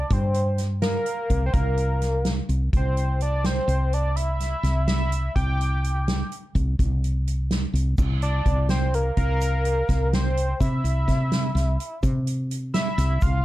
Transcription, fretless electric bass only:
0.10 0.96 G2 medium
1.30 1.51 C2 medium
1.54 2.39 C2 medium
2.49 2.70 C2 medium
2.73 3.59 C2 medium
3.68 4.54 C2 medium
4.63 5.28 C2 medium
5.36 6.21 C2 medium
6.55 6.76 C2 medium
6.79 7.64 C2 medium
7.74 7.95 C2 medium
7.98 8.41 C2 loud
8.46 9.10 C2 medium
9.17 9.81 C2 medium
9.89 10.53 C2 medium
10.60 10.82 C3 medium
10.84 11.05 C2 medium
11.08 11.50 C3 medium
11.55 11.76 C2 medium
12.03 12.88 C3 medium
12.98 13.19 C2 medium
13.22 13.45 C2 loud

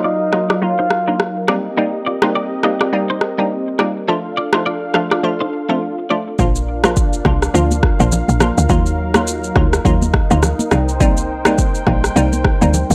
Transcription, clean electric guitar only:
0.04 0.16 F4 medium
0.04 0.16 D5 medium
0.33 0.45 F#4 medium
0.33 0.44 D#5 medium
0.50 0.58 F4 medium
0.50 0.58 D5 medium
0.79 0.87 D#4 medium
0.79 0.87 C5 medium
1.08 1.16 D4 medium
1.08 1.16 A#4 medium
1.49 1.60 G4 medium
1.49 1.60 D5 medium
1.78 1.89 D#4 medium
1.78 1.89 A#4 loud
2.06 2.18 F4 medium
2.06 2.18 D5 medium
2.23 2.32 D#4 medium
2.23 2.31 C5 medium
2.35 2.47 G4 medium
2.35 2.46 D5 medium
2.64 2.76 G4 medium
2.64 2.75 D#5 medium
2.81 2.89 F4 medium
2.81 2.89 D5 medium
3.10 3.18 D#4 medium
3.10 3.18 C5 medium
3.39 3.47 D4 medium
3.39 3.47 A#4 medium
3.80 3.91 F4 medium
3.80 3.91 D5 medium
4.08 4.20 D4 medium
4.08 4.20 A4 loud
4.37 4.49 F4 medium
4.37 4.48 D5 medium
4.54 4.63 D#4 medium
4.54 4.62 C5 medium
4.66 4.78 F4 medium
4.66 4.77 D5 medium
4.95 5.07 A4 medium
4.95 5.06 F5 medium
5.12 5.20 F4 medium
5.12 5.20 D5 medium
5.41 5.49 D#4 medium
5.41 5.49 C5 medium
5.70 5.78 C4 medium
5.70 5.77 A4 medium
6.10 6.22 F4 medium
6.10 6.22 D5 medium

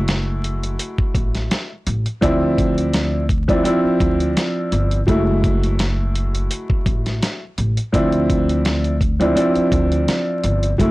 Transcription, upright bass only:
0.00 0.75 F#1 loud
0.99 muted upright bass stroke soft
1.15 1.47 A1 medium
1.87 2.04 A1 medium
2.22 3.61 D2 loud
3.85 muted upright bass stroke soft
4.00 4.33 D2 medium
4.72 5.05 G1 medium
5.08 6.47 F#1 loud
6.70 muted upright bass stroke soft
6.86 7.19 A1 medium
7.58 7.76 A1 medium
7.94 9.33 D2 loud
9.56 muted upright bass stroke soft
9.72 10.05 D2 medium
10.44 10.76 G1 medium
10.79 10.90 F#1 loud

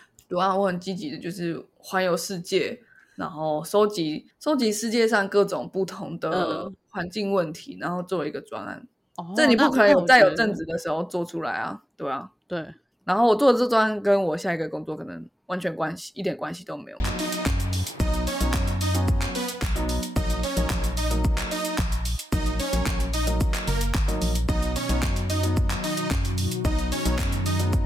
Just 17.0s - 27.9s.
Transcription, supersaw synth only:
17.19 17.43 D#4 medium
17.19 17.42 D#5 medium
18.00 18.24 D#4 medium
18.00 18.23 D#5 loud
18.27 18.66 C#4 medium
18.27 18.65 C#5 medium
18.81 18.93 D#4 medium
18.81 18.93 D#5 medium
19.35 19.47 B3 medium
19.35 19.47 B4 medium
20.16 20.40 D#4 medium
20.16 20.39 D#5 loud
20.43 20.82 C#4 medium
20.43 20.81 C#5 medium
20.97 21.09 D#4 medium
20.97 21.09 D#5 medium
21.51 21.75 D#4 medium
21.51 21.74 D#5 medium
22.32 22.56 D#4 medium
22.32 22.55 D#5 loud
22.59 22.98 C#4 medium
22.59 22.98 C#5 medium
23.14 23.26 D#4 medium
23.14 23.25 D#5 medium
23.68 23.80 A#3 medium
23.68 23.79 A#4 medium
24.49 24.72 D#4 medium
24.49 24.72 D#5 loud
24.76 25.14 C#4 medium
24.76 25.14 C#5 medium
25.30 25.42 D#4 medium
25.30 25.41 D#5 medium
25.84 26.07 D#4 medium
25.84 26.07 D#5 medium
26.65 26.88 D#4 medium
26.65 26.88 D#5 loud
26.92 27.30 C#4 medium
26.92 27.30 C#5 medium
27.46 27.58 D#4 medium
27.46 27.58 D#5 medium

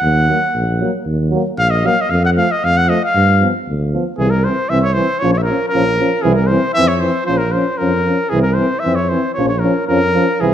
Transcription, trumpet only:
0.00 1.05 F#5 medium
1.59 1.72 F5 loud
1.71 1.87 D#5 medium
1.86 2.02 F5 loud
2.01 2.12 D#5 medium
2.10 2.24 F5 medium
2.25 2.30 F#5 medium
2.37 2.53 F5 medium
2.52 2.66 D#5 medium
2.64 2.79 F5 loud
2.77 2.91 F#5 loud
2.89 3.03 D#5 medium
3.04 3.52 F5 loud
4.18 4.32 G#4 medium
4.30 4.46 A#4 medium
4.44 4.71 C5 medium
4.69 4.81 E5 loud
4.81 4.95 C#5 medium
4.81 4.85 E5 medium
4.94 5.21 C5 medium
5.19 5.33 C#5 medium
5.34 5.39 C#5 medium
5.38 5.40 E5 medium
5.43 5.68 A#4 medium
5.69 6.24 A#4 loud
6.22 6.34 G#4 medium
6.35 6.48 A#4 medium
6.47 6.73 C5 medium
6.74 6.89 E5 loud
6.88 7.01 C#5 medium
7.00 7.26 C5 medium
7.26 7.39 C5 medium
7.38 7.54 A#4 medium
7.52 7.79 C5 medium
7.78 8.31 A#4 loud
8.29 8.42 G#4 medium
8.43 8.55 A#4 medium
8.54 8.81 C5 medium
8.79 8.97 E5 medium
8.95 9.11 C#5 medium
9.09 9.33 C5 medium
9.34 9.48 C#5 medium
9.49 9.61 C#5 medium
9.59 9.87 A#4 medium
9.88 10.42 A#4 loud
10.41 10.53 G#4 medium

